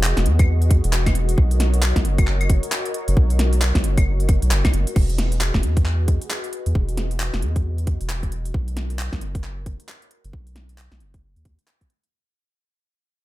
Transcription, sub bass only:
0.00 0.14 E1 loud
0.17 0.27 E1 medium
0.26 0.82 E2 medium
0.84 1.36 E1 loud
1.38 1.94 B1 loud
1.96 2.06 B1 medium
2.05 2.61 F#1 medium
3.08 3.16 F#1 loud
3.17 3.73 B1 loud
3.75 3.85 B1 medium
3.84 4.40 F#1 medium
4.42 4.53 B1 loud
4.51 4.63 F#1 loud
4.65 4.73 B1 medium
4.74 4.86 F#1 medium
4.96 5.52 E1 loud
5.54 5.65 E1 medium
5.63 6.19 E2 medium
6.66 6.74 E2 medium
6.75 7.31 E1 loud
7.34 7.44 E1 medium
7.42 7.98 E2 medium
8.01 8.53 E1 loud
8.54 9.10 B1 loud
9.13 9.23 B1 medium
9.21 9.77 F#1 medium
10.25 10.32 F#1 medium
10.33 10.89 B1 medium
10.92 11.02 B1 medium
11.01 11.36 F#1 medium
11.36 11.44 D#2 medium
11.45 11.57 D#2 medium

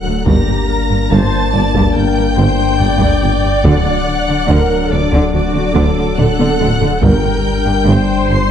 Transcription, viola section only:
0.00 0.27 A4 medium
0.26 0.68 G4 medium
0.69 1.11 A#4 medium
1.11 1.53 C5 loud
1.53 1.96 D5 medium
1.95 2.37 A#4 medium
2.38 2.80 C5 loud
2.80 4.46 D5 loud
4.49 4.92 A#4 loud
4.92 5.34 A4 medium
5.34 5.75 F#4 loud
5.77 7.03 A4 loud
7.04 7.88 A#4 loud
7.88 8.51 C5 loud

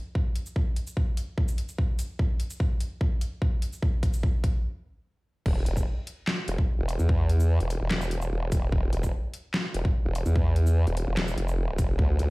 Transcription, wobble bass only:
5.46 5.65 E1 loud
5.66 5.85 E1 medium
6.48 6.57 E1 loud
6.79 6.98 E1 loud
6.99 7.59 E2 loud
7.60 7.79 E1 loud
7.81 7.89 E1 loud
7.91 8.30 E1 medium
8.32 8.71 E1 loud
8.72 8.91 E1 loud
8.93 9.12 E1 loud
9.74 9.83 E1 loud
10.05 10.24 E1 loud
10.26 10.85 E2 loud
10.87 11.06 E1 medium
11.07 11.16 E1 loud
11.17 11.36 E1 medium
11.38 11.77 F1 medium
11.78 11.97 F1 loud
11.99 12.18 D2 loud
12.19 12.30 D2 medium

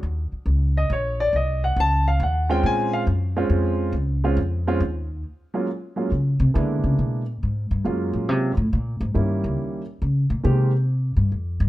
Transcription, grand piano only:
0.77 0.91 D#5 medium
0.93 1.20 C#5 medium
1.20 1.34 D5 medium
1.36 1.63 D#5 medium
1.64 1.77 F#5 medium
1.80 2.07 A5 loud
2.08 2.21 F5 medium
2.23 2.50 F#5 medium
2.49 3.04 G#3 medium
2.49 3.04 C4 medium
2.49 3.05 C#4 medium
2.49 3.05 F4 medium
2.49 2.64 G5 medium
2.66 2.93 G#5 loud
2.93 3.02 F5 medium
3.36 3.91 G#3 medium
3.36 3.91 C4 medium
3.36 3.91 C#4 medium
3.36 3.92 F4 medium
4.24 4.36 G#3 medium
4.24 4.37 C4 medium
4.24 4.36 C#4 medium
4.24 4.37 F4 medium
4.67 4.80 G#3 medium
4.67 4.80 C4 medium
4.67 4.80 C#4 medium
4.67 4.80 F4 medium
5.54 5.66 F#3 medium
5.54 5.66 G#3 medium
5.54 5.67 A#3 medium
5.54 5.67 C#4 medium
5.54 5.67 F4 medium
5.96 6.09 F#3 medium
5.96 6.09 G#3 soft
5.96 6.09 A#3 soft
5.96 6.09 C#4 soft
5.96 6.10 F4 medium
6.54 7.21 G#3 medium
6.54 7.21 A#3 soft
6.54 7.21 B3 soft
6.54 7.21 D4 soft
6.54 7.21 E4 medium
7.84 8.51 F#3 soft
7.84 8.51 G#3 medium
7.84 8.51 A#3 soft
7.84 8.51 C#4 soft
7.84 8.52 F4 medium
9.14 9.81 D#3 medium
9.14 9.81 G3 soft
9.14 9.81 A#3 soft
9.14 9.81 C#4 soft
9.14 9.81 E4 medium
10.43 10.70 D#3 medium
10.43 10.70 G#3 medium
10.43 10.70 A#3 medium
10.43 10.71 C4 medium
10.43 10.71 G4 medium

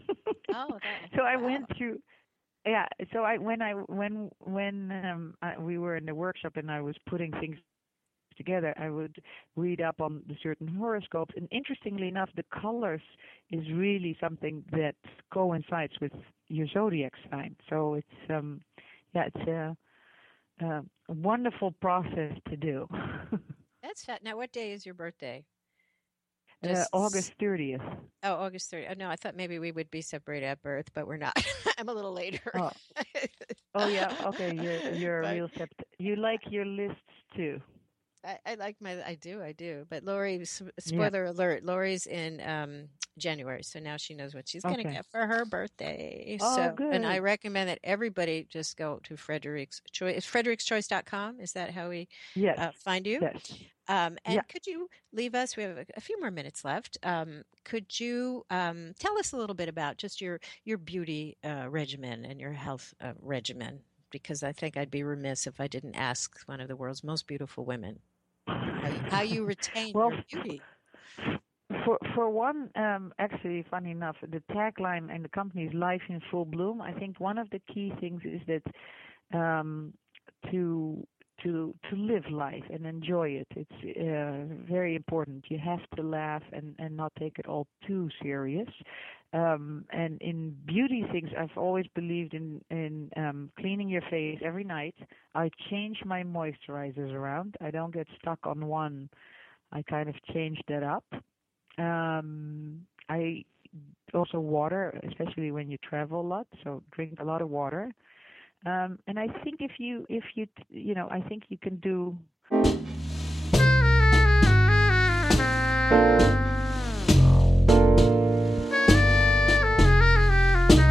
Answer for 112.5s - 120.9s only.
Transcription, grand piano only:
112.50 112.61 A3 medium
112.50 112.61 C4 medium
112.50 112.61 D#4 medium
112.50 112.61 G4 medium
115.90 116.18 A#3 medium
115.90 116.18 D4 medium
115.90 116.18 F4 medium
115.90 116.18 A4 medium
117.68 117.96 A#3 medium
117.68 117.96 D4 soft
117.68 117.97 F4 medium
117.68 117.97 A4 medium

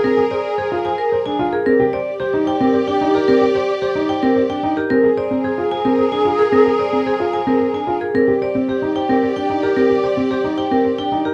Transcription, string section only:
0.00 1.48 G#4 medium
0.00 1.49 A#4 medium
1.66 4.73 G4 medium
1.66 4.73 D5 medium
4.90 7.97 G#4 medium
4.90 7.97 A#4 medium
8.15 11.21 G4 medium
8.15 11.21 D5 medium

